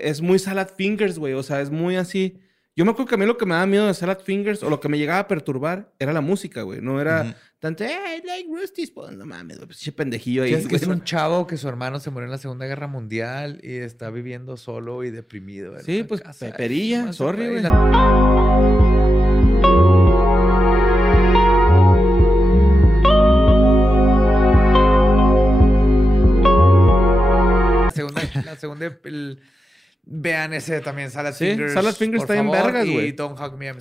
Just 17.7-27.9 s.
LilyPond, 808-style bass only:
\new Staff \with { instrumentName = "808-style bass" } { \clef bass \time 4/4 \key ges \lydian \tempo 4 = 141 aes,,2~ aes,,8 aes,,4. | ges,,8. ges,8. ges,,2~ ges,,8 | ges,,4~ ges,,16 ges,8~ ges,32 ges,,8~ ges,,32 ges,,8. des,8. | aes,,4 c,16 aes,,16 aes,,2~ aes,,8 |
aes,,2~ aes,,8 aes,,4. | ges,,8. ges,8. ges,,2~ ges,,8 | }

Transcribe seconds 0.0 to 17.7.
es muy Salad Fingers, güey, o sea, es muy así. Yo me acuerdo que a mí lo que me daba miedo de Salad Fingers o lo que me llegaba a perturbar era la música, güey, no era tanto, hey, like Rusty's, pues no mames, güey, ese pendejillo ahí. Es que es güey. un chavo que su hermano se murió en la Segunda Guerra Mundial y está viviendo solo y deprimido. Sí, pues, casa. peperilla, Ay, sorry, güey. La